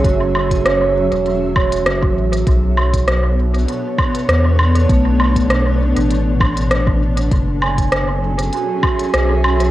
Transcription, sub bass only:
X:1
M:4/4
L:1/16
Q:"Swing 16ths" 1/4=99
K:Bdor
V:1 name="Sub bass" clef=bass
F,,,6- F,,, E,,,4- E,,, F,,,2 A,,,2 | B,,,8 z4 E,,4 | B,,,6- B,,, A,,,8- A,,, | F,,,8 z4 B,,,4 |]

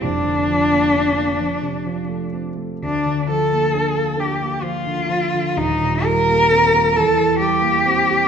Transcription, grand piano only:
X:1
M:6/8
L:1/16
Q:3/8=44
K:Bb
V:1 name="Grand piano" clef=bass
[F,,,F,,] D, F, B, D B, F,, C, F, A, C A, | D,, D, F, B, D B, D B, F, D, F, D, | [E,,,E,,] B,, G, B, C B, =E,, =E, G, B, C G |]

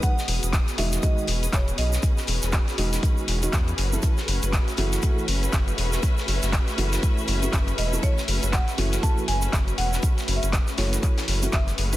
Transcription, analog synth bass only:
X:1
M:4/4
L:1/16
Q:"Swing 16ths" 1/4=120
K:F#dor
V:1 name="Analog synth bass" clef=bass
z2 E,,, E,,, z2 E,,, z3 E,,, z E,,, z B,,, z | z2 E,,, E,,, z2 E,,, z3 E,,, z E,, z F,,, z | z2 F,,, F,,, z2 F,,, z3 F,,, z F,,, z E,,, z | z2 F,,, F,,, z2 F,,, z3 F,,, z F,,, z E,,, z |
z2 F,,, F,,, z2 F,,, z3 F,,, z F,,, z E,,, z | z2 F,,, F,,, z2 F,,, z3 F,,, z F,,, z F,,, z |]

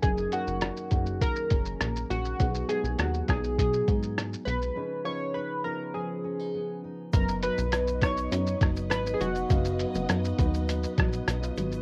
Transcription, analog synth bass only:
X:1
M:4/4
L:1/16
Q:1/4=101
K:Blyd
V:1 name="Analog synth bass" clef=bass
F,,,2 z F,,,2 z F,,,3 z F,,,2 A,,,2 A,,,2 | B,,,2 z B,,, D,,2 B,,,2 B,,2 G,,4 B,,,2 | z16 | F,,,3 B,,,4- B,,, F,,2 F,,,2 G,,,2 E,,,2 |
F,,,3 F,,, F,,2 D,,4 A,,,2 B,,,2 G,,,2 |]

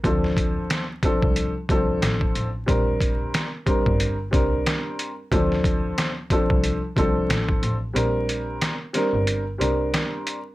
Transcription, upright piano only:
X:1
M:4/4
L:1/8
Q:"Swing 16ths" 1/4=91
K:Dm
V:1 name="Upright piano"
[F,CDA]2 z [F,CDA] z [F,CDA]2 z | [G,CDB]2 z [G,CDB] z [G,CDB]2 z | [F,CDA]2 z [F,CDA] z [F,CDA]2 z | [G,CDB]2 z [G,CDB] z [G,CDB]2 z |]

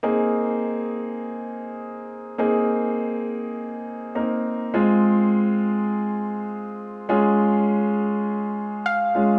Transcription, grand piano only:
X:1
M:4/4
L:1/8
Q:1/4=102
K:Ab
V:1 name="Grand piano"
[B,CEA]8 | [B,CEA]6 [B,CEB]2 | [A,CFA]8 | [A,DFA]6- [A,DFA] [A,DFA] |]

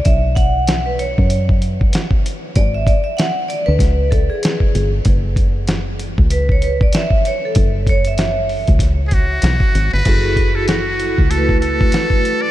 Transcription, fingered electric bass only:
X:1
M:4/4
L:1/16
Q:"Swing 16ths" 1/4=96
K:F#m
V:1 name="Fingered electric bass" clef=bass
B,,,6- B,,, F,,4- F,, z4 | G,,,3 z4 D,, C,,4 z2 =G,,,2 | F,,,6- F,,, C,,4- C,, z4 | F,,,6- F,,, C,,4- C,, B,,, z G,,, =G,,, |
F,,,6- F,,, C,,4- C,, z4 |]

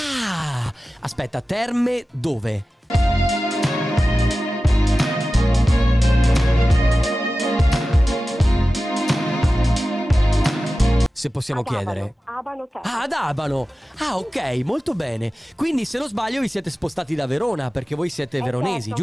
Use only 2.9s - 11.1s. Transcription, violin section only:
X:1
M:4/4
L:1/16
Q:"Swing 16ths" 1/4=88
K:Fm
V:1 name="Violin section"
f4 d2 e3 z3 e2 z2 | d2 c2 d f e2 e3 f z4 | z16 |]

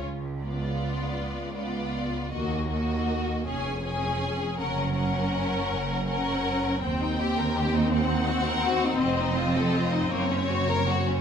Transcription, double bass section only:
X:1
M:6/8
L:1/8
Q:3/8=53
K:F#
V:1 name="Double bass section" clef=bass
C,,3 C,,3 | D,,3 E,,,3 | F,,,3 F,,,3 | [K:Cdor] E,,6 |
F,,,3 _G,,,3 |]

